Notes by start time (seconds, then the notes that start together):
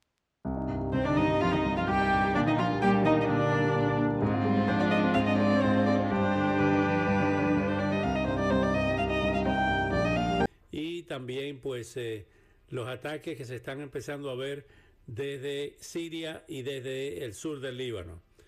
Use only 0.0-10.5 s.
0.45 C2
0.57 D#4
0.69 G2
0.80 G3
0.93 C2 C3 C4 C5
1.04 D3 D4 D#4 D5
1.17 G2 D#3 D#4 D#5
1.29 G3
1.40 C2 F3 F4 F5
1.52 D#3 D#4 D#5
1.65 G2
1.76 F3 G3 F4 F5
1.87 C2 G3 G4 G5
2.01 D#4
2.12 G2
2.24 G3
2.35 A#2 D3 D4 D5
2.46 D#3 D4 D#4 D#5
2.58 F3 A#3 F4 F5
2.71 G3
2.81 A#2 G3 G4 G5
2.94 D4
3.05 D#3 A#3 D#4 D#5
3.17 G3
3.21 D#5
3.28 A#2 D3 D4 D5
3.40 D4
3.52 A#3
3.63 G3
3.75 A#2
3.86 D4
3.98 A#3
4.10 G3
4.21 G#2 G#3 C4 F4
4.34 F4
4.44 G3 G#3
4.57 C4
4.68 G#2 F3 D4 C5
4.80 F4 D5
4.91 G#3 D#5
5.04 C4
5.14 G#2 G#3 C4 F5
5.27 D4 D#5
5.38 G#3 D5
5.51 C4
5.62 G#2 G#3 F4 C5
5.75 D4
5.86 G#3 D5
5.99 C4
6.10 G2 G3 D4 G4 C5
6.23 D4
6.35 D3
6.48 G3
6.59 G2 D3 B4
6.71 D#3 D4
6.83 D3 F3
6.95 G3
7.07 G2 G3
7.20 D#3 D4
7.31 D3
7.44 F3 G3
7.56 G2 G3
7.67 D4 C5
7.79 D3 D5
7.91 G3 D#5
8.03 C2 F5
8.15 D#4 D#5
8.27 G2 C5
8.39 G3 D5
8.50 C2 G3 C4 D#4 C5
8.63 D#4 D5
8.74 G2 D#5
8.87 G3
8.98 C2 F5
9.10 D#4 D#5
9.22 G2
9.34 G3 F5
9.45 C2 G3 C4 D#4 G5
9.57 D#4
9.69 G2
9.81 G3
9.92 A#1 D5
10.05 D4 D#5
10.16 A#2 F5
10.28 G3
10.40 A#1 G3 A#3 D4 G5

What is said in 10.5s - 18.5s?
y también pues los ataques que se están empezando a ver desde Siria y desde el sur del Líbano.